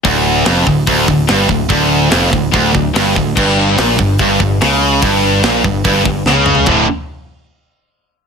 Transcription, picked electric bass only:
X:1
M:4/4
L:1/8
Q:1/4=145
K:Gm
V:1 name="Picked electric bass" clef=bass
D,,,2 F,,, D,,, D,,, D,,, G,,, D,,, | D,,,2 F,,, D,,, D,,, D,,, G,,, D,,, | G,,,2 B,,, G,,, G,,, G,,, _D,,2 | G,,,2 B,,, G,,, G,,, G,,, _D,,2 |
D,,, z6 z |]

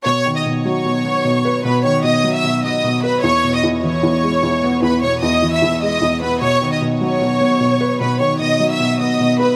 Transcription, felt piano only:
X:1
M:4/4
L:1/8
Q:1/4=151
K:B
V:1 name="Felt piano" clef=bass
B,, D, B,, F, B,, B, B,, B | B,, D, B,, F, B,, B, B,, B | E,, B,, E,, E, E,, G, E,, B, | E,, B,, E,, E, E,, G, E,, B, |
B,, D, B,, F, B,, B, B,, B | B,, D, B,, F, B,, B, B,, B |]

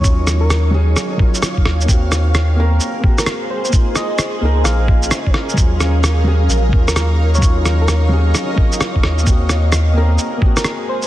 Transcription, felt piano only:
X:1
M:4/4
L:1/8
Q:"Swing 16ths" 1/4=130
K:Ebdor
V:1 name="Felt piano"
[G,DF]3 [G,DA]2 [G,DF] z2 | [B,CG]3 [B,CB]2 [B,CG]3 | [B,EF]3 [B,EB]2 [B,EF] z2 | [G,DF]3 [G,DA]2 [G,DF]3 |
[G,DF]3 [G,DA]2 [G,DF] z2 | [B,CG]3 [B,CB]2 [B,CG]3 |]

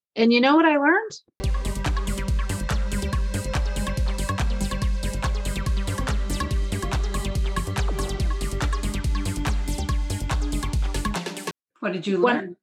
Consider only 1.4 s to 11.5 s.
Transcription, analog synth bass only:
X:1
M:4/4
L:1/16
Q:1/4=142
K:Cm
V:1 name="Analog synth bass" clef=bass
z2 G,,, G,,, z2 G,,, G,,, z2 G,, G,,, z2 G,,, D,, | z2 G,, G,,, z2 G,,, G,,, z2 G,,, G,, z2 G,,, G,,, | z2 G,,, G,,, z2 G,,, G,,, z2 G,, G,,, z2 G,,, D,, | z2 G,, G,,, z2 G,,, G,,, z2 G,,, G,, z2 G,,, G,,, |
z2 G,,, G,,, z2 G,,, G,,, z2 G,, G,,, z2 G,,, D,, | z2 G,, G,,, z2 G,,, G,,, z2 G,,, G,,, z4 |]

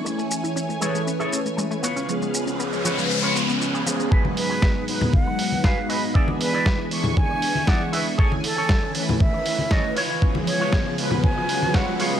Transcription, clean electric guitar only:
X:1
M:4/4
L:1/16
Q:1/4=118
K:C#mix
V:1 name="Clean electric guitar"
z6 [G=Ac]2 z [GAc] z4 [EBc]2 | z6 [EBc]2 z [EBc] z6 | [FGB] z2 [FGB] z8 [FGB] z [FGB] z | [=EG=d] z2 [EGd] z8 [EGd] z [EGB] z |
[G=Ac] z2 [GAc] z8 [GAc] z [EBc]2- | [EBc] z2 [EBc] z8 [EBc] z [EBc] z |]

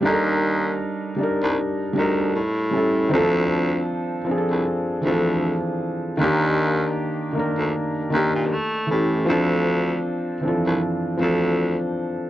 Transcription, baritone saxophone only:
X:1
M:4/4
L:1/16
Q:"Swing 16ths" 1/4=78
K:Dphr
V:1 name="Baritone saxophone" clef=bass
E,,4 z3 C,, z2 D,,2 A,,4 | D,,4 z3 C,, z2 D,,3 z3 | E,,4 z3 D,, z2 E,, B,, A,2 A,,2 | D,,4 z3 C,, z2 D,,3 z3 |]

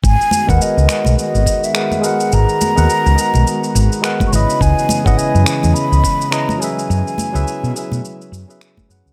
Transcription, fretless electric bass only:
X:1
M:4/4
L:1/16
Q:"Swing 16ths" 1/4=105
K:G#m
V:1 name="Fretless electric bass" clef=bass
G,,, z2 D,, z C,, z B,,, z G,,, z6 | G,,, z2 D,, z C,, z B,,, z2 G,,, z3 G,,, z | C,, z2 G,,, z F,, z E,, z C,, z6 | F,, z2 C,, z B,, z B,, z2 F,, z3 F,, C,, |]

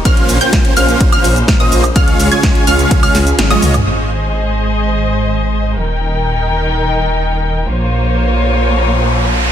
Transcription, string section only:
X:1
M:4/4
L:1/8
Q:1/4=126
K:Ab
V:1 name="String section"
[D,B,c]8 | [D,DFA]8 | [A,Ace]8 | [E,EBg]8 |
[B,Fcd]8 |]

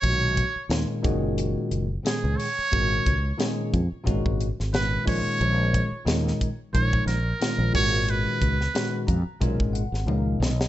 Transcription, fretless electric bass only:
X:1
M:4/4
L:1/16
Q:"Swing 16ths" 1/4=90
K:G#dor
V:1 name="Fretless electric bass" clef=bass
B,,,3 z D,, z F,,,4 F,,,2 z C,, z2 | G,,,2 C,,2 z2 E,, z G,,, G,,,2 G,,,3 A,,, z | A,,,3 z D,,2 z2 A,,,2 A,,,2 z A,,, G,,,2- | G,,,2 C,,2 z2 E,, z B,,, G,,,2 G,,, C,,2 B,,,2 |]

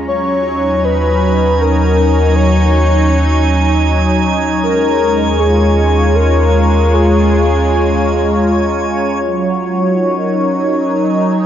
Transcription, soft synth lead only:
X:1
M:3/4
L:1/8
Q:1/4=79
K:Ebm
V:1 name="Soft synth lead"
d2 c2 B2 | d3 z3 | B2 A2 B2 | A4- A z |
z6 |]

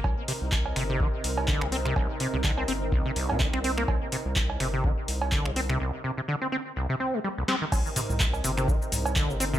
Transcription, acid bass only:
X:1
M:4/4
L:1/16
Q:"Swing 16ths" 1/4=125
K:Cm
V:1 name="Acid bass" clef=bass
z2 C, z3 C, C, E, z3 D, C, C C, | C,, z C, C, D, C C z C,, C, C,, C, E, C C B, | z2 C, z3 C, C, E, z3 D, C, C C, | C,, z C, C, D, C C z C,, C, C G, G, C,, C E, |
z2 C, z3 C, C, E, z3 D, C, C C, |]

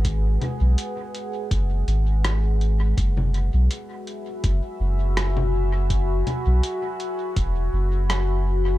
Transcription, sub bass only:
X:1
M:4/4
L:1/16
Q:"Swing 16ths" 1/4=82
K:G#m
V:1 name="Sub bass" clef=bass
G,,,2 z B,,, z4 F,,,2 G,,,6 | F,,,3 B,,, z4 F,,, z F,,,6- | F,,,2 z B,,, z4 E,,,2 F,,,6 |]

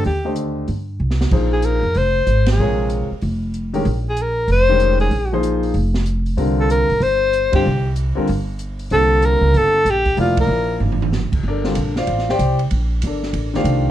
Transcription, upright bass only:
X:1
M:4/4
L:1/8
Q:"Swing" 1/4=190
K:Cdor
V:1 name="Upright bass" clef=bass
E,,4 G,,2 C,,2 | [K:Cphr] B,,,3 F,, F,,,2 A,,,2 | B,,,3 z F,,,4 | B,,,4 F,,,4 |
B,,,4 F,,,4 | C,,3 _C,, G,,,3 G,, | C,,3 z G,,,4 | C,,3 D,, G,,,2 B,,,2 |
F,,,2 B,,,2 G,,,3 _G,,, | [K:Gm] G,,,2 B,,,2 A,,,2 C,,2 | B,,,2 G,,,2 A,,,2 C,,2 |]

